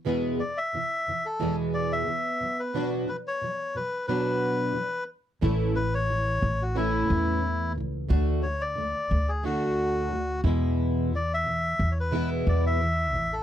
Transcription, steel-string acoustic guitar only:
X:1
M:4/4
L:1/8
Q:"Swing 16ths" 1/4=90
K:Emix
V:1 name="Steel-string acoustic guitar" clef=bass
[E,,B,,E,G,B,G] [E,,B,,E,] [E,,B,,E,] [E,,B,,E,] [E,,B,,E,G,B,G]2 [E,,B,,E,] [B,,F,] | [B,,F,B,DF] [B,,F,] [B,,F,] [B,,F,] [B,,F,B,DF]2 [B,,F,] z | [A,,E,A,CE] [A,,E,] [A,,E,] [A,,E,] [A,,E,A,CE]2 [A,,E,] [A,,E,] | [D,A,DF] D, [D,A,] [D,A,] [D,A,DF]2 [D,A,] [E,,B,,E,G,B,E]- |
[E,,B,,E,G,B,E] [E,,B,,E,] [E,,B,,E,] [E,,B,,E,] [E,,B,,E,G,B,E]2 [E,,B,,E,] [A,,E,] |]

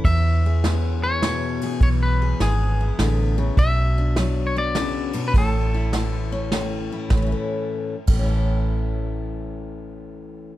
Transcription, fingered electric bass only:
X:1
M:3/4
L:1/8
Q:"Swing" 1/4=102
K:A
V:1 name="Fingered electric bass" clef=bass
E,,6 | B,,,2 G,,,2 A,,,2 | B,,,6 | A,,,6 |
A,,, z2 A,,,3- | A,,,6 |]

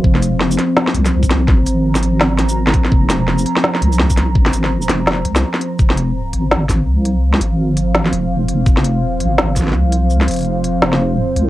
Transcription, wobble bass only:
X:1
M:4/4
L:1/8
Q:"Swing 16ths" 1/4=167
K:Fm
V:1 name="Wobble bass" clef=bass
F,,,3 z2 C,,3- | C,, A,,,6 z | F,,,3 z2 C,,3- | C,, A,,,2 F,,,2 C,, z2 |
F,,,3 A,,,3 C,,2- | C,, A,,,4 F,,,3 | F,,,3 A,,,3 C,,2- | C,, F,,,3 F,,,3 C,, |]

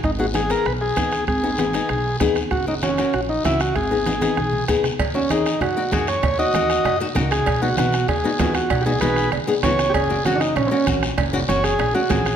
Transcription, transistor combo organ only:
X:1
M:4/4
L:1/8
Q:1/4=194
K:G#m
V:1 name="Transistor combo organ"
D F G A B G3 | G6 z2 | F D C2 F D E F | G6 z2 |
z C D2 F2 G c- | c [Fd]4 z2 G- | G F F2 G3 F- | F [=G^G] [GB]2 z2 c2 |
[=G^G]2 F [=D^D] C [^B,C] z2 | z2 c G2 F G2 |]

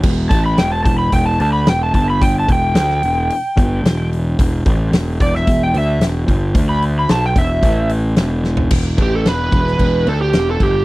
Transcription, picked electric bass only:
X:1
M:4/4
L:1/8
Q:1/4=111
K:Em
V:1 name="Picked electric bass" clef=bass
E,,, A,,, E,,, E,,, E,,, D,, E,,, G,,,- | G,,, E,,, D,, E,,, z G,,, E,,,2 | E,,, A,,, E,,, E,,, E,,, D,, E,,, G,,, | D,,2 B,,, E,,, A,,,2 E,,,2 |
E,,, A,,, E,,, E,,, E,,, D,, E,,, G,,, |]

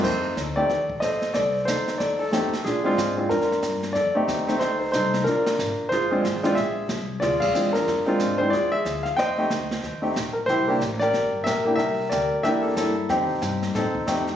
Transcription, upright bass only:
X:1
M:4/4
L:1/8
Q:"Swing" 1/4=184
K:F
V:1 name="Upright bass" clef=bass
F,,2 D,,2 _E,,2 B,,,2 | C,,2 D,,2 _E,,2 F,, z | B,,2 _A,,2 F,,2 G,,2 | F,,2 _E,,2 D,,2 C,,2 |
B,,,2 _A,,, z G,,,2 A,,,2 | B,,,2 C,,2 D,,2 E,,2 | F,, z _A,,2 E,, z D,,2 | F,,2 D,,2 _E,,2 B,,,2 |
C,,2 A,,,2 G,,,2 B,,,2 | C,,2 D,,2 E,,2 G,,2 | (3F,, _E,, C,, G,,2 (3A,, F,, E,, F,,2 |]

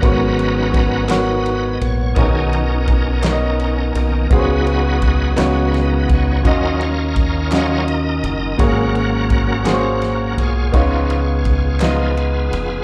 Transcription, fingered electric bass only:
X:1
M:6/8
L:1/8
Q:3/8=56
K:G#dor
V:1 name="Fingered electric bass" clef=bass
G,,,4- G,,, A,,, | B,,,4- B,,, B,,, | C,,3 C,,2 C,, | D,,4- D,, F,,, |
G,,,4- G,,, B,,, | C,,4- C,, E,,, |]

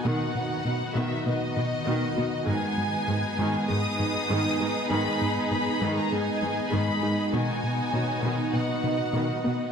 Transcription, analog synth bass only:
X:1
M:4/4
L:1/8
Q:1/4=99
K:G#m
V:1 name="Analog synth bass" clef=bass
B,, B,, B,, B,, B,, B,, B,, B, | G,, G,, G,, G,, G,, G,, G,, G, | G,, G,, G,, G,, G,, G,, G,, G, | B,, B,, B,, B,, B,, B,, B,, B, |]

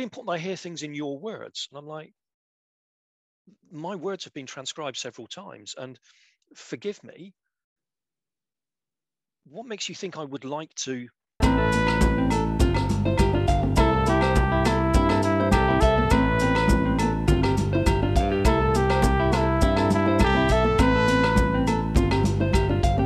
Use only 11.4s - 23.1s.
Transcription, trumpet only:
X:1
M:4/4
L:1/8
Q:1/4=103
K:C
V:1 name="Trumpet"
B3 z4 z | A G2 E2 E G A | B3 z4 z | A G2 E2 E G A |
B3 z4 z |]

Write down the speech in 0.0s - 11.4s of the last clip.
important I hear things in your words. And I'm like, my words have been transcribed several times. And forgive me, what makes you think I would like to